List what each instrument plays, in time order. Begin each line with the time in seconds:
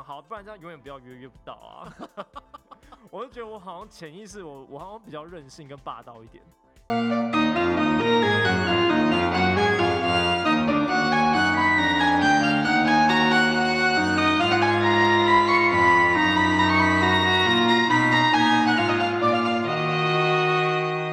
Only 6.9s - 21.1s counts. Already playing: cello A#2, viola A#4, violin F5
7.11 violin D5
7.33 cello D#2, viola D#4, violin D#5 D#6
7.55 cello F2, viola F4, violin F5 F6
7.77 cello D#2, viola D#4, violin D#5 D#6
8.00 cello A#2, viola A#4, violin A#5 A#6
8.22 cello G#2, viola G#4, violin G#5 G#6
8.45 cello F#2, viola F#4, violin F#5 F#6
8.67 cello F2, viola F4, violin F5 F6
8.89 cello D#2, viola D#4, violin D#5 D#6
9.11 cello F2, viola F4, violin F5 F6
9.34 cello F#2, viola F#4, violin F#5 F#6
9.56 cello G#2, viola G#4, violin G#5 G#6
9.79 cello F2, viola F4, violin F5 F6
10.00 cello F2, viola F4, violin F5 F6
10.45 cello D#2, viola D#4, violin D#5 D#6
10.67 cello D2, viola D4, violin D5 D6
10.89 cello D#2, viola F#4, violin F#5 F#6
11.12 violin G#5 G#6
11.33 cello F#2, viola D#4, violin F#5 F#6
11.56 violin B5 B6
11.78 cello F2, viola D4, violin A#5 A#6
12.00 violin G#5 G#6
12.21 cello D2, violin G5 G6
12.43 violin F5 F6
12.65 cello D#2, viola D#4, violin F#5 F#6
12.87 violin G#5 G#6
13.09 viola F#4, violin A#5 A#6
13.31 violin F#5 F#6
13.52 viola F#4, violin F#5 F#6
13.96 cello F#2, viola D#4
14.18 violin D#5 D#6
14.40 cello G#2, viola F4, violin F5 F6
14.51 violin F#5 F#6
14.61 violin G#5 G#6
14.83 violin A#5 A#6
15.26 violin B5 B6
15.48 violin C#6 C#7
15.70 cello F2, violin B5 B6
16.15 cello F#2, viola D#4, violin A#5 A#6
16.36 violin B5 B6
16.58 viola D#4, violin A#5 A#6
16.69 violin C#6 C#7
16.80 violin B5 B6
17.02 viola F#4, violin A#5 A#6
17.23 viola F#4
17.46 cello A#2, viola F4
17.68 violin A#5 A#6
17.89 cello B2, viola D#4, violin B5 B6
18.12 violin A#5 A#6
18.33 cello A#2, viola D#4, violin G#5 G#6
18.66 violin F#5 F#6
18.77 cello G#2, viola F4, violin F5 F6
18.89 violin D#5 D#6
19.00 violin F5 F6
19.21 cello A#2, violin D5 D6
19.33 violin F5 F6
19.44 violin F5 F6
19.67 cello D#3, viola F#4, violin D#5 D#6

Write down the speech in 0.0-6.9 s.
好，不然这样永远不要约，约不到啊。我就觉得我好像潜意识，我我好像比较任性跟霸道一点。